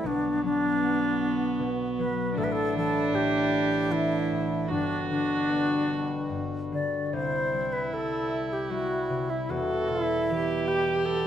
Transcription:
Already playing: A1 A2 E3 G3
0.03 B1 B2 D3 B3 D4 F#4
0.43 F#3 D4
0.82 B3
1.59 B2
1.98 F#3 B4
2.35 A1 A2 A3 D4 E4 A4
2.44 B4
2.52 A4
2.76 E3 A4
3.13 A2 G4
3.90 E3 E4
4.31 A2
4.68 G1 G2 B2 G3 D4 F#4
5.09 D3 D4
5.49 B3
6.29 G2
6.72 D3 D5
7.06 D5
7.11 C2 C3 E4 C5
7.54 G3
7.73 B4
7.92 C3 A4
8.53 G4
8.70 G3 F#4
9.10 C3
9.30 E4
9.49 E1 E2 B2 F#4 A4
9.89 B2 E4
10.30 E3 G4
10.68 G4
11.05 B3 A4

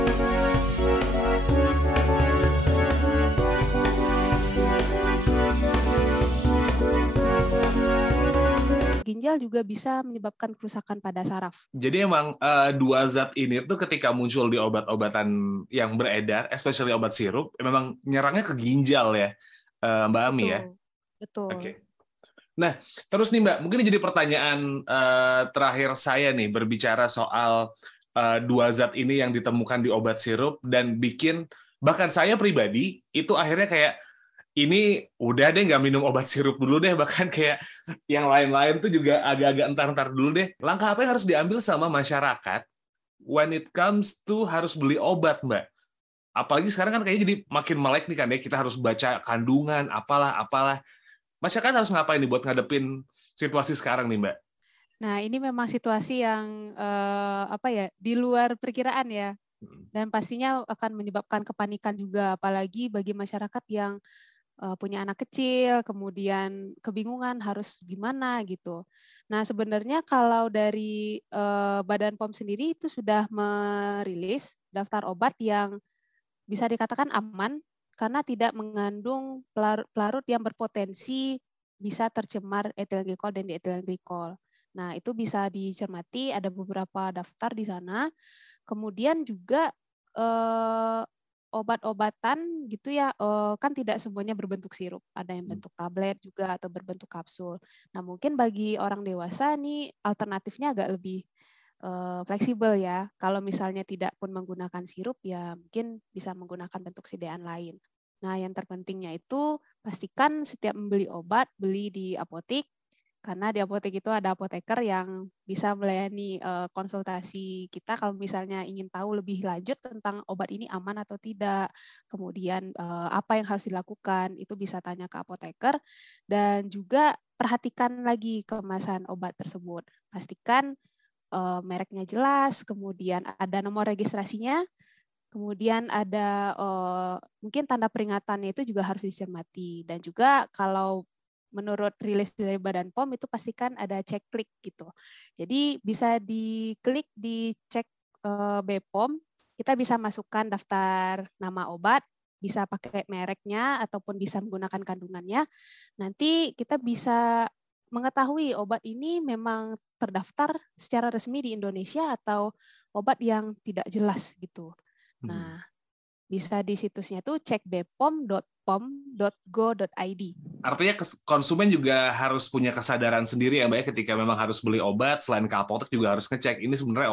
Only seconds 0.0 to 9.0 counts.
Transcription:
Already playing: F#3 A#3 C#4 F#4 A#4 C#5
0.07 F#1, cajon slap
0.19 A#3 C#4 F#4 A#4 C#5
0.31 F#1, cajon slap
0.54 F#1, cajon bass
0.78 A#1 A#3 C#4 F#4 A#4 E5, cajon slap
1.01 F#1, cajon slap
1.13 A#3 C#4 F#4 A#4 E5
1.25 F#1, cajon slap
1.49 D2 D3 A3 C#4 D4 F#4 A4 C#5 F#5, cajon bass
1.72 D2, cajon slap
1.84 C#4 D4 F#4 A4 C#5
1.96 D2, cajon slap
2.08 C#4 D4 F#4 A4 C#5
2.20 D2, cajon bass
2.43 D2, cajon bass
2.67 E2 C#4 D4 F#4 A4 C#5, cajon bass
2.90 D2, cajon slap
3.02 C#4 D4 F#4 A4 C#5
3.14 D2
3.38 G1 G3 B3 D4 F#4 G4 B4, cajon bass
3.61 G1, cajon bass
3.73 B3 D4 F#4 G4 B4
3.85 G1, cajon slap
3.97 B3 D4 F#4 G4 B4
4.09 G1, cajon slap
4.32 G1, cajon bass
4.56 A1 B3 D4 F#4 G4 B4, cajon slap
4.79 G1, cajon slap
4.91 B3 D4 F#4 G4 B4
5.03 G1
5.27 B1 A3 B3 D4 F#4 A4 B4, cajon bass
5.50 B1, cajon slap
5.62 B3 D4 F#4 A4 D5
5.74 B1, cajon slap
5.86 B3 D4 F#4 A4 B4
5.97 B1, cajon bass
6.21 B1, cajon bass
6.45 C#2 B3 D4 F#4 A4 B4, cajon bass
6.68 B1, cajon slap
6.80 B3 D4 F#4 A4 B4
6.92 B1
7.16 F#1 F#3 A#3 C#4 F#4 A#4 C#5, cajon bass
7.39 F#1, cajon bass
7.51 A#3 C#4 F#4 A#4 C#5
7.63 F#1, cajon slap
7.75 A#3 C#4 F#4 A#4 C#5
7.87 F#1, cajon slap
8.10 B1 D3 B3 C#4 D4 F#4 B4 C#5, cajon bass, cajon slap
8.34 C#2 C#4 D4 F#4 B4 C#5, cajon slap
8.46 cajon slap
8.57 B1, cajon slap
8.69 C#4 D4 F#4 B4 C#5
8.81 B1, cajon slap
8.93 cajon slap

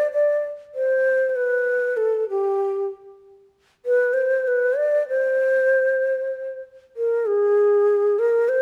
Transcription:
Already playing: D5
0.12 D5
0.75 C5
1.29 C5
1.36 B4
1.97 A4
2.30 G4
3.86 B4
4.14 C5
4.48 B4
4.77 D5
5.08 C5
6.97 A#4
7.26 G#4
8.19 A#4
8.49 C5

